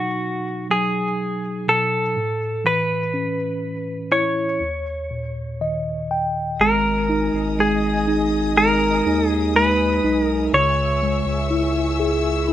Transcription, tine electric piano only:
Already playing: B2 F#3 D#4
0.70 F#3
1.68 B2
2.16 A2
2.64 E3
3.14 C#4
4.12 E4
4.61 D#2
5.11 A#2
5.61 D#3 D#5
6.11 G5
6.61 G#3
7.09 D#4
7.59 G#3
8.08 D#4
8.58 G#3
9.07 D#4
9.55 G#3
10.04 D#4
10.54 C#3
11.03 G#3
11.50 E4
12.00 G#4
12.48 E4

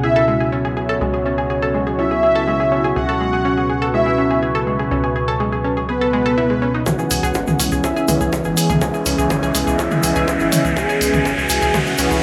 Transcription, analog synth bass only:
Already playing: C#2
1.01 C#2
2.96 C#2
4.91 C#2
6.86 C#2
7.11 C#2
7.23 C#2
7.35 G#1
7.48 C#2
7.59 C#2
7.72 C#2
7.84 C#2
8.08 C#2
8.21 C#2
8.33 C#2
8.45 G#1
8.70 C#2
8.82 C#2
9.06 C#2
9.18 C#2
9.30 G#1
9.43 C#2
9.55 C#2
9.67 C#2
9.79 C#2
10.04 C#2
10.16 C#2
10.28 C#2
10.40 G#1
10.65 C#2
10.77 C#2
11.01 C#2
11.13 C#2
11.25 G#1
11.38 C#2
11.50 C#2
11.62 C#2
11.74 C#2
11.99 C#2
12.11 C#2

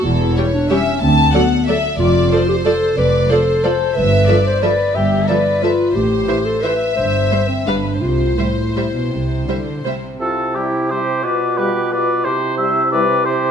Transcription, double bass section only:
0.05 E1
1.02 D2
1.99 F1
2.97 F1
3.96 G1
4.95 G1
5.95 A1
6.97 G1
7.67 G1
8.02 C2
9.13 C2

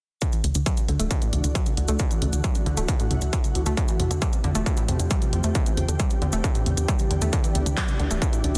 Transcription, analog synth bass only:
0.44 D2
0.55 D2
0.89 D2
1.00 D1
1.33 D2
1.44 D2
1.77 D2
1.89 D2
2.22 D2
2.33 D2
2.66 D2
2.77 D1
3.11 D2
3.22 D2
3.55 D2
3.66 D2
4.00 F2
4.11 F2
4.44 F2
4.55 F1
4.89 F2
5.00 F2
5.33 F2
5.44 F2
5.77 E2
5.88 E2
6.22 E2
6.33 E1
6.66 E2
6.77 E2
7.11 E2
7.22 E2
7.55 D2
7.66 D2
8.00 D2
8.11 D1
8.44 D2

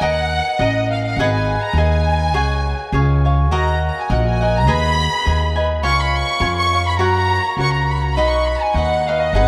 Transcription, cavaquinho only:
0.01 A#4 D#5 F#5 A#5
0.60 A#4 D#5 F#5 A#5
1.19 G#4 B4 D#5 G#5
1.77 G#4 B4 D#5 G#5
2.34 G#4 C#5 F#5 G#5
2.93 G#4 C#5 F5 G#5
3.25 C#5 F5 G#5
3.51 F#4 A#4 D#5 F#5
4.10 F#4 A#4 D#5 F#5
4.41 A#4 D#5 F#5
4.67 G#4 B4 D#5 G#5
5.24 G#4 B4 D#5 G#5
5.56 B4 D#5 G#5
5.83 F4 C#5 F5 G#5
6.40 F4 C#5 F5 G#5
6.73 C#5 F5 G#5
6.99 F#4 A#4 C#5 F#5
7.58 F#4 A#4 C#5 F#5
8.17 D#4 B4 D#5 F#5
8.76 D#4 B4 D#5 F#5
9.08 B4 D#5 F#5
9.35 D#4 G#4 B4 F#5

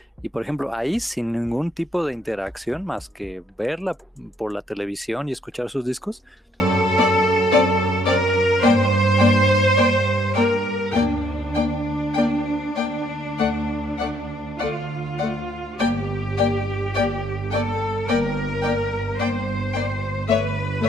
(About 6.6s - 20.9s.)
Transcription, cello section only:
Already playing: A4
8.06 A#4
8.62 C5
10.35 A#4
10.93 D4
14.60 F4
15.81 G4
17.52 A4
18.08 A#4
19.19 C5
20.29 B4

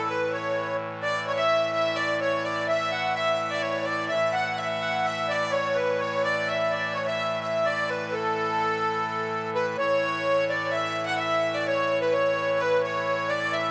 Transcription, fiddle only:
0.06 B4
0.30 C#5
1.03 D5
1.27 C#5
1.38 E5
1.73 E5
1.96 D5
2.21 C#5
2.45 D5
2.68 E5
3.16 E5
3.48 D5 E5
3.62 C#5
3.85 D5
4.09 E5
4.34 F#5
4.52 F#5
4.58 E5
5.07 E5
5.31 D5
5.53 C#5
6.01 C#5
6.25 D5
6.49 E5
6.97 C#5
7.08 E5
7.44 E5
7.67 D5
7.90 B4
8.15 A4
9.55 B4
9.79 C#5
10.71 E5
11.06 F#5
11.18 E5
11.54 D5
11.67 C#5
12.02 B4
12.13 C#5
12.60 B4
12.84 C#5
13.09 C#5
13.30 D5
13.54 E5

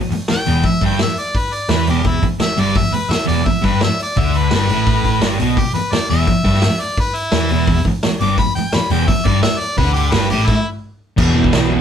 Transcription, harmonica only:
0.31 G5
0.66 E5
0.86 G5
1.02 E5
1.18 D5
1.37 B4
1.53 D5
1.70 B4
1.90 G4
2.07 E4
2.42 E5
2.60 D5
2.78 E5
2.94 B4
3.11 E5
3.28 D5
3.46 E5
3.65 B4
3.84 E5
4.03 D5
4.18 E5
4.37 B4
4.55 B4
5.58 G4
5.74 B4
5.93 D5
6.10 E5
6.80 D5
7.00 B4
7.15 E4
8.21 D6
8.39 B5
8.55 G5
8.75 B5
8.91 G5
9.08 E5
9.26 D5
9.43 E5
9.59 D5
9.78 B4
9.94 G4
10.13 B4
10.31 G4
10.47 E4

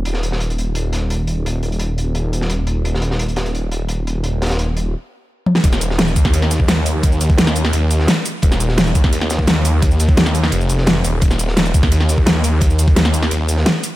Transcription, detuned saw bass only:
0.06 D#1
5.64 D#1
6.16 D#2
6.34 D#2
7.21 D#2
7.73 D#2
8.43 D#1
8.95 D#2
9.13 D#2
10.00 D#2
10.52 F1
11.04 D#1
11.22 D#1
11.74 D#2
11.92 D#2
12.79 D#2
13.31 D#2

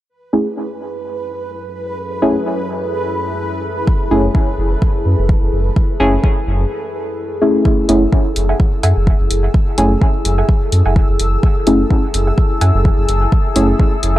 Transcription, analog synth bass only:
4.11 F#1
4.58 F#1
5.05 F#2
5.19 F#1
5.42 F#1
5.53 F#1
6.00 F#1
6.47 F#1
7.89 F#1
8.36 F#1
8.83 F#2
8.96 F#1
9.20 F#1
9.31 F#1
9.78 F#1
10.25 F#1
10.72 F#2
10.86 F#1
11.09 F#1
11.20 F#1
11.67 F#1
12.14 F#1
12.61 F#2
12.74 F#1
12.98 F#1
13.09 F#1
13.56 F#1
14.03 F#1

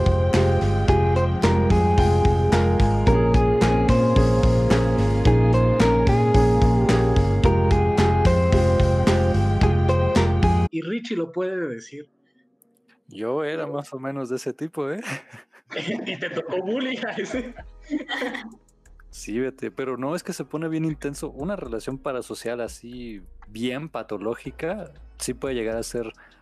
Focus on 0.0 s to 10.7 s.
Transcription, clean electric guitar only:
Already playing: C5
0.89 G#4
1.16 C5
1.44 A#4
1.71 G#4
3.08 A#4
3.35 G#4
3.63 G#4
3.90 C5
5.27 G#4
5.54 C5
5.81 A#4
6.09 G#4
6.78 G4
7.46 A#4
7.72 G#4
7.99 G#4
8.27 C5
9.63 G#4
9.89 C5
10.17 A#4
10.44 G#4

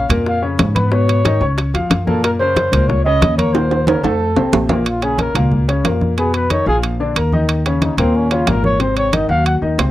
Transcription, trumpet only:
0.28 F5
0.86 B4
0.92 C#5
2.07 A4
2.24 A#4
2.39 C5
2.88 C#5
3.05 D#5
3.37 C#5
3.53 C5
3.88 A#4
4.04 A4
4.87 F4
5.03 G#4
5.20 A#4
5.36 F4
6.18 G#4
6.35 B4
6.51 C#5
6.68 G#4
7.82 D#4
7.98 C4
8.16 C#4
8.32 F4
8.49 A#4
8.65 C#5
8.81 C5
8.98 C#5
9.14 D#5
9.30 F5
9.46 F#5

